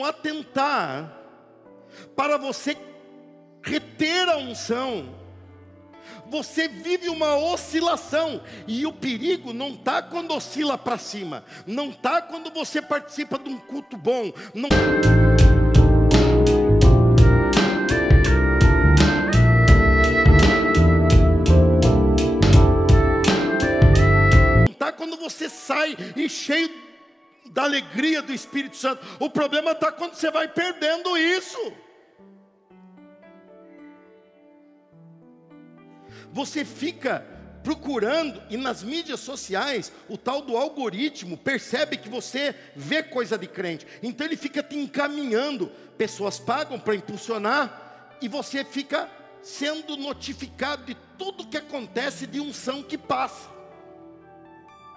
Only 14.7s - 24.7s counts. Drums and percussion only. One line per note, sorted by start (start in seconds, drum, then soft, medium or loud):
14.71 snare loud
15.03 closed hi-hat medium
15.39 kick medium
15.39 closed hi-hat medium
15.75 kick medium
15.75 closed hi-hat medium
16.11 snare loud
16.11 closed hi-hat medium
16.47 closed hi-hat medium
16.81 kick loud
16.81 closed hi-hat medium
17.18 kick medium
17.18 closed hi-hat medium
17.53 snare loud
17.53 closed hi-hat medium
17.89 closed hi-hat medium
18.11 kick medium
18.24 closed hi-hat medium
18.61 kick medium
18.61 closed hi-hat medium
18.97 snare loud
18.97 closed hi-hat medium
19.33 closed hi-hat medium
19.68 kick loud
19.68 closed hi-hat medium
20.04 closed hi-hat medium
20.26 kick medium
20.39 snare loud
20.39 closed hi-hat medium
20.75 closed hi-hat medium
21.10 kick medium
21.10 closed hi-hat medium
21.46 closed hi-hat medium
21.82 closed hi-hat medium
22.18 closed hi-hat medium
22.43 snare medium
22.53 kick loud
22.53 closed hi-hat medium
22.89 kick medium
22.89 closed hi-hat medium
23.24 snare loud
23.24 closed hi-hat medium
23.60 closed hi-hat medium
23.82 kick medium
23.95 closed hi-hat medium
24.32 kick medium
24.32 closed hi-hat medium